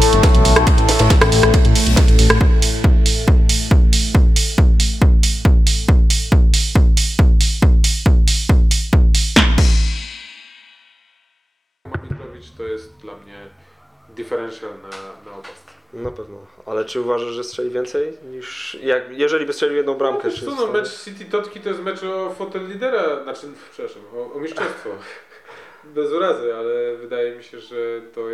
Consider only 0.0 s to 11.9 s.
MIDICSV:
0, 0, Header, 1, 4, 480
1, 0, Start_track
1, 0, Tempo, 434783
1, 736, Time_signature, 4, 2, 24, 8
1, 13083, End_track
2, 0, Start_track
2, 0, Title_t, "Synth drone"
2, 0, Program_c, 0, 95
2, 0, Note_on_c, 0, 45, 79
2, 0, Note_on_c, 0, 57, 81
2, 6546, Note_off_c, 0, 45, 0
2, 6546, Note_off_c, 0, 57, 0
2, 13083, End_track
3, 0, Start_track
3, 0, Title_t, "Detuned saw bass"
3, 0, Program_c, 1, 39
3, 141, Note_on_c, 1, 31, 83
3, 233, Note_off_c, 1, 31, 0
3, 380, Note_on_c, 1, 35, 75
3, 472, Note_off_c, 1, 35, 0
3, 498, Note_on_c, 1, 35, 100
3, 594, Note_off_c, 1, 35, 0
3, 620, Note_on_c, 1, 35, 82
3, 712, Note_off_c, 1, 35, 0
3, 861, Note_on_c, 1, 33, 76
3, 953, Note_off_c, 1, 33, 0
3, 1100, Note_on_c, 1, 33, 84
3, 1192, Note_off_c, 1, 33, 0
3, 1340, Note_on_c, 1, 33, 75
3, 1432, Note_off_c, 1, 33, 0
3, 1458, Note_on_c, 1, 33, 92
3, 1554, Note_off_c, 1, 33, 0
3, 1581, Note_on_c, 1, 33, 84
3, 1672, Note_off_c, 1, 33, 0
3, 1819, Note_on_c, 1, 45, 78
3, 1912, Note_off_c, 1, 45, 0
3, 2059, Note_on_c, 1, 35, 83
3, 2152, Note_off_c, 1, 35, 0
3, 2299, Note_on_c, 1, 33, 76
3, 2392, Note_off_c, 1, 33, 0
3, 2417, Note_on_c, 1, 33, 98
3, 2513, Note_off_c, 1, 33, 0
3, 2539, Note_on_c, 1, 33, 80
3, 2632, Note_off_c, 1, 33, 0
3, 13083, End_track
4, 0, Start_track
4, 0, Title_t, "Drums"
4, 18, Note_on_c, 9, 46, 111
4, 19, Note_on_c, 9, 51, 65
4, 129, Note_off_c, 9, 46, 0
4, 129, Note_off_c, 9, 51, 0
4, 141, Note_on_c, 9, 42, 54
4, 251, Note_off_c, 9, 42, 0
4, 256, Note_on_c, 9, 51, 89
4, 258, Note_on_c, 9, 36, 122
4, 259, Note_on_c, 9, 42, 92
4, 263, Note_on_c, 9, 38, 109
4, 366, Note_off_c, 9, 51, 0
4, 368, Note_off_c, 9, 36, 0
4, 369, Note_off_c, 9, 42, 0
4, 374, Note_off_c, 9, 38, 0
4, 382, Note_on_c, 9, 42, 53
4, 492, Note_off_c, 9, 42, 0
4, 495, Note_on_c, 9, 51, 59
4, 499, Note_on_c, 9, 46, 111
4, 605, Note_off_c, 9, 51, 0
4, 609, Note_off_c, 9, 46, 0
4, 621, Note_on_c, 9, 37, 82
4, 621, Note_on_c, 9, 42, 54
4, 623, Note_on_c, 9, 51, 42
4, 732, Note_off_c, 9, 37, 0
4, 732, Note_off_c, 9, 42, 0
4, 733, Note_off_c, 9, 51, 0
4, 737, Note_on_c, 9, 36, 122
4, 738, Note_on_c, 9, 42, 89
4, 745, Note_on_c, 9, 51, 84
4, 848, Note_off_c, 9, 36, 0
4, 849, Note_off_c, 9, 42, 0
4, 856, Note_off_c, 9, 51, 0
4, 861, Note_on_c, 9, 42, 53
4, 971, Note_off_c, 9, 42, 0
4, 975, Note_on_c, 9, 51, 70
4, 978, Note_on_c, 9, 46, 109
4, 981, Note_on_c, 9, 38, 103
4, 1085, Note_off_c, 9, 51, 0
4, 1089, Note_off_c, 9, 46, 0
4, 1092, Note_off_c, 9, 38, 0
4, 1093, Note_on_c, 9, 51, 76
4, 1100, Note_on_c, 9, 38, 100
4, 1101, Note_on_c, 9, 42, 51
4, 1203, Note_off_c, 9, 51, 0
4, 1211, Note_off_c, 9, 38, 0
4, 1211, Note_off_c, 9, 42, 0
4, 1215, Note_on_c, 9, 51, 75
4, 1217, Note_on_c, 9, 36, 121
4, 1218, Note_on_c, 9, 38, 98
4, 1218, Note_on_c, 9, 42, 85
4, 1325, Note_off_c, 9, 51, 0
4, 1328, Note_off_c, 9, 36, 0
4, 1328, Note_off_c, 9, 38, 0
4, 1329, Note_off_c, 9, 42, 0
4, 1341, Note_on_c, 9, 37, 96
4, 1341, Note_on_c, 9, 42, 52
4, 1341, Note_on_c, 9, 51, 77
4, 1343, Note_on_c, 9, 38, 92
4, 1451, Note_off_c, 9, 37, 0
4, 1451, Note_off_c, 9, 42, 0
4, 1451, Note_off_c, 9, 51, 0
4, 1454, Note_off_c, 9, 38, 0
4, 1458, Note_on_c, 9, 46, 109
4, 1460, Note_on_c, 9, 51, 62
4, 1569, Note_off_c, 9, 46, 0
4, 1570, Note_off_c, 9, 51, 0
4, 1581, Note_on_c, 9, 37, 83
4, 1581, Note_on_c, 9, 42, 50
4, 1692, Note_off_c, 9, 37, 0
4, 1692, Note_off_c, 9, 42, 0
4, 1697, Note_on_c, 9, 36, 123
4, 1698, Note_on_c, 9, 42, 86
4, 1698, Note_on_c, 9, 51, 83
4, 1808, Note_off_c, 9, 36, 0
4, 1808, Note_off_c, 9, 42, 0
4, 1808, Note_off_c, 9, 51, 0
4, 1820, Note_on_c, 9, 42, 50
4, 1930, Note_off_c, 9, 42, 0
4, 1937, Note_on_c, 9, 46, 104
4, 2047, Note_off_c, 9, 46, 0
4, 2060, Note_on_c, 9, 42, 52
4, 2168, Note_on_c, 9, 38, 115
4, 2170, Note_off_c, 9, 42, 0
4, 2174, Note_on_c, 9, 51, 93
4, 2177, Note_on_c, 9, 36, 125
4, 2177, Note_on_c, 9, 42, 89
4, 2278, Note_off_c, 9, 38, 0
4, 2284, Note_off_c, 9, 51, 0
4, 2287, Note_off_c, 9, 42, 0
4, 2288, Note_off_c, 9, 36, 0
4, 2299, Note_on_c, 9, 42, 50
4, 2410, Note_off_c, 9, 42, 0
4, 2414, Note_on_c, 9, 51, 66
4, 2416, Note_on_c, 9, 46, 108
4, 2524, Note_off_c, 9, 51, 0
4, 2527, Note_off_c, 9, 46, 0
4, 2540, Note_on_c, 9, 37, 85
4, 2540, Note_on_c, 9, 42, 52
4, 2650, Note_off_c, 9, 37, 0
4, 2650, Note_off_c, 9, 42, 0
4, 2658, Note_on_c, 9, 36, 117
4, 2768, Note_off_c, 9, 36, 0
4, 2896, Note_on_c, 9, 46, 107
4, 3007, Note_off_c, 9, 46, 0
4, 3137, Note_on_c, 9, 36, 114
4, 3248, Note_off_c, 9, 36, 0
4, 3376, Note_on_c, 9, 46, 103
4, 3487, Note_off_c, 9, 46, 0
4, 3617, Note_on_c, 9, 36, 116
4, 3728, Note_off_c, 9, 36, 0
4, 3857, Note_on_c, 9, 46, 105
4, 3967, Note_off_c, 9, 46, 0
4, 4097, Note_on_c, 9, 36, 118
4, 4208, Note_off_c, 9, 36, 0
4, 4337, Note_on_c, 9, 46, 104
4, 4447, Note_off_c, 9, 46, 0
4, 4577, Note_on_c, 9, 36, 111
4, 4688, Note_off_c, 9, 36, 0
4, 4816, Note_on_c, 9, 46, 102
4, 4926, Note_off_c, 9, 46, 0
4, 5057, Note_on_c, 9, 36, 108
4, 5167, Note_off_c, 9, 36, 0
4, 5297, Note_on_c, 9, 46, 99
4, 5407, Note_off_c, 9, 46, 0
4, 5537, Note_on_c, 9, 36, 111
4, 5648, Note_off_c, 9, 36, 0
4, 5777, Note_on_c, 9, 46, 98
4, 5887, Note_off_c, 9, 46, 0
4, 6017, Note_on_c, 9, 36, 111
4, 6128, Note_off_c, 9, 36, 0
4, 6257, Note_on_c, 9, 46, 98
4, 6367, Note_off_c, 9, 46, 0
4, 6497, Note_on_c, 9, 36, 107
4, 6607, Note_off_c, 9, 36, 0
4, 6737, Note_on_c, 9, 46, 100
4, 6847, Note_off_c, 9, 46, 0
4, 6977, Note_on_c, 9, 36, 108
4, 7087, Note_off_c, 9, 36, 0
4, 7217, Note_on_c, 9, 46, 99
4, 7327, Note_off_c, 9, 46, 0
4, 7457, Note_on_c, 9, 36, 111
4, 7567, Note_off_c, 9, 36, 0
4, 7697, Note_on_c, 9, 46, 97
4, 7807, Note_off_c, 9, 46, 0
4, 7937, Note_on_c, 9, 36, 115
4, 8047, Note_off_c, 9, 36, 0
4, 8176, Note_on_c, 9, 46, 96
4, 8287, Note_off_c, 9, 46, 0
4, 8417, Note_on_c, 9, 36, 114
4, 8527, Note_off_c, 9, 36, 0
4, 8657, Note_on_c, 9, 46, 101
4, 8767, Note_off_c, 9, 46, 0
4, 8897, Note_on_c, 9, 36, 105
4, 9007, Note_off_c, 9, 36, 0
4, 9137, Note_on_c, 9, 46, 102
4, 9247, Note_off_c, 9, 46, 0
4, 9377, Note_on_c, 9, 36, 110
4, 9487, Note_off_c, 9, 36, 0
4, 9617, Note_on_c, 9, 46, 96
4, 9727, Note_off_c, 9, 46, 0
4, 9857, Note_on_c, 9, 36, 113
4, 9967, Note_off_c, 9, 36, 0
4, 10097, Note_on_c, 9, 46, 100
4, 10208, Note_off_c, 9, 46, 0
4, 10336, Note_on_c, 9, 38, 84
4, 10337, Note_on_c, 9, 36, 110
4, 10447, Note_off_c, 9, 36, 0
4, 10447, Note_off_c, 9, 38, 0
4, 10576, Note_on_c, 9, 49, 81
4, 10577, Note_on_c, 9, 36, 110
4, 10686, Note_off_c, 9, 49, 0
4, 10687, Note_off_c, 9, 36, 0
4, 13083, End_track
0, 0, End_of_file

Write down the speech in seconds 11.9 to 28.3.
ma Mitrowicz, to jest dla mnie differential na, na opasce. Na pewno. Ale czy uważasz, że strzeli więcej niż... Jak, jeżeli by strzelił jedną bramkę? no, czy co, no, mecz City Totki to jest mecz o fotel lidera, znaczy, przepraszam, o, o mistrzostwo. Bez urazy, ale wydaje mi się, że to